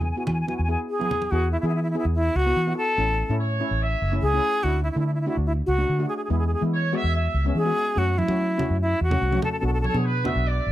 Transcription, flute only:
0.04 0.11 G#5 medium
0.11 0.18 G#5 soft
0.19 0.25 G#5 medium
0.26 0.33 G#5 soft
0.33 0.40 G#5 medium
0.41 0.48 G#5 medium
0.49 0.56 G#5 medium
0.57 0.63 G#5 medium
0.64 0.71 G#5 medium
0.71 0.79 G#5 medium
0.90 1.33 G#4 medium
1.31 1.51 F#4 medium
1.52 1.60 E4 medium
1.60 1.67 E4 medium
1.68 1.74 E4 medium
1.75 1.82 E4 medium
1.83 1.90 E4 medium
1.91 1.97 E4 medium
1.98 2.05 E4 medium
2.15 2.38 E4 loud
2.36 2.77 F#4 loud
2.77 3.36 A4 loud
4.22 4.65 G#4 loud
4.63 4.83 F#4 loud
4.83 4.91 E4 medium
4.91 4.99 E4 medium
4.99 5.06 E4 medium
5.07 5.14 E4 medium
5.14 5.20 E4 medium
5.21 5.28 E4 medium
5.28 5.36 E4 medium
5.46 5.52 E4 medium
5.66 6.06 F#4 loud
6.09 6.16 G#4 medium
6.17 6.24 G#4 medium
6.24 6.31 G#4 medium
6.32 6.38 G#4 medium
6.39 6.46 G#4 medium
6.47 6.53 G#4 medium
6.54 6.62 G#4 medium
7.56 8.00 G#4 loud
7.98 8.20 F#4 loud
8.18 8.80 E4 medium
8.82 9.00 E4 loud
9.03 9.40 F#4 loud
9.44 9.50 A4 loud
9.52 9.58 A4 medium
9.60 9.65 A4 medium
9.67 9.73 A4 medium
9.73 9.80 A4 medium
9.81 9.87 A4 medium
9.88 9.95 A4 medium

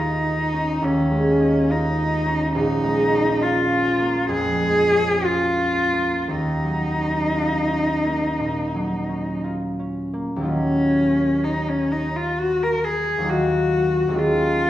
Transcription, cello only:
0.00 0.86 D#4 soft
0.84 1.72 C#4 medium
1.71 2.55 D#4 medium
2.56 3.44 D#4 medium
3.42 4.31 F4 medium
4.31 5.26 G#4 medium
5.25 6.31 F4 medium
6.30 9.46 D#4 soft
10.50 11.46 C#4 medium
11.44 11.70 D#4 soft
11.69 11.93 C#4 soft
11.92 12.18 D#4 soft
12.16 12.41 F4 soft
12.39 12.65 F#4 medium
12.63 12.86 A#4 medium
12.84 13.31 G#4 medium
13.29 14.20 F#4 medium
14.19 14.70 F4 medium

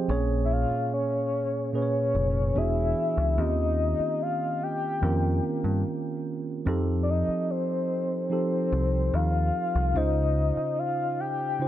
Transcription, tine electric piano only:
0.00 0.11 F3 medium
0.00 0.11 C4 medium
0.00 0.12 G4 medium
0.00 0.10 G#4 medium
0.00 0.11 C5 medium
0.00 0.11 D#5 medium
0.00 0.12 G5 medium
0.08 1.37 A#2 medium
0.08 1.38 A#3 medium
0.08 1.38 C#4 medium
0.08 1.39 G#4 medium
0.08 1.39 C#5 loud
1.73 2.55 A#2 medium
1.73 2.56 A#3 medium
1.73 2.56 C#4 medium
1.73 2.56 G#4 medium
1.73 1.81 B4 medium
1.82 2.60 C#5 medium
2.55 3.21 E3 medium
2.55 3.21 B3 medium
2.55 3.22 D4 medium
2.55 3.22 F#4 medium
2.55 3.23 G#4 medium
3.37 4.66 D#3 medium
3.37 4.67 A#3 medium
3.37 4.67 C4 medium
3.37 4.67 C#4 medium
3.37 4.67 F4 medium
3.37 4.68 G4 medium
5.01 6.31 D#3 medium
5.01 6.31 A#3 medium
5.01 6.31 C4 medium
5.01 6.32 C#4 medium
5.01 6.32 F4 medium
5.01 6.32 A#4 medium
6.66 7.95 F3 medium
6.66 7.95 C4 medium
6.66 7.96 D#4 medium
6.66 7.96 G4 medium
6.66 7.96 A4 loud
8.30 9.59 F3 medium
8.30 9.60 C4 medium
8.30 9.60 D#4 medium
8.30 9.60 G4 medium
8.30 9.61 A4 medium
9.94 11.24 C#3 medium
9.94 11.24 C#4 medium
9.94 11.24 D#4 medium
9.94 11.25 F4 medium
9.94 11.25 C5 medium
11.59 11.68 C#3 medium
11.59 11.68 C#4 medium
11.59 11.68 D#4 medium
11.59 11.68 F4 medium
11.59 11.68 C5 medium

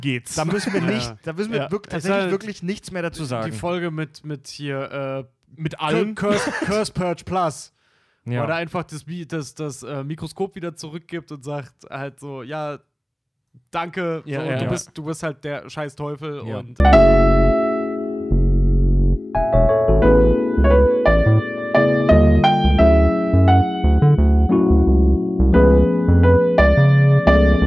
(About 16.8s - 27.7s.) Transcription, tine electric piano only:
16.91 18.18 A3 medium
16.91 18.18 C#4 medium
16.91 18.19 E4 medium
16.91 18.19 F#4 medium
16.91 18.19 G#4 medium
19.35 19.51 E5 medium
19.35 19.52 G#5 medium
19.53 19.68 C#5 medium
19.53 19.67 E5 medium
19.69 19.87 A4 medium
19.69 19.86 C#5 medium
19.88 20.20 F#4 medium
19.88 20.20 A4 medium
20.02 21.29 A3 medium
20.02 21.29 B3 medium
20.02 21.29 C#4 soft
20.02 21.29 E4 medium
20.02 21.30 G#4 medium
21.74 22.10 C#3 medium
21.74 22.09 A3 medium
21.74 22.09 B3 medium
21.74 22.10 E4 soft
21.74 22.11 G#4 medium
22.09 22.73 D3 medium
22.09 22.72 G3 medium
22.09 22.73 A#3 medium
22.09 22.73 F4 medium
22.09 22.74 A4 medium
22.78 24.04 F#3 medium
22.78 24.05 A3 medium
22.78 24.05 C#4 medium
22.78 24.05 E4 medium
22.78 24.06 G#4 medium
24.49 25.45 F#3 medium
24.49 25.45 A3 medium
24.49 25.45 C#4 medium
24.49 25.46 E4 medium
24.49 25.46 F#4 medium
25.53 26.80 F3 medium
25.53 26.80 A3 medium
25.53 26.80 B3 medium
25.53 26.81 C#4 medium
25.53 26.81 G#4 medium
27.25 27.66 F3 medium
27.25 27.66 A3 medium
27.25 27.66 B3 medium
27.25 27.66 C#4 medium
27.25 27.35 G#4 medium
27.35 27.66 A4 medium

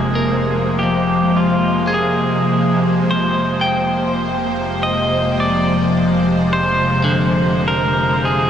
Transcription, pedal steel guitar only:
0.00 0.75 G#4 medium
0.79 1.38 G4 medium
1.37 1.96 F4 medium
1.94 2.77 G#4 medium
3.11 4.83 C5 medium
4.83 5.40 D#5 medium
5.40 6.50 D5 medium
6.53 7.71 C5 loud
7.68 8.27 A#4 loud
8.25 8.49 G#4 medium

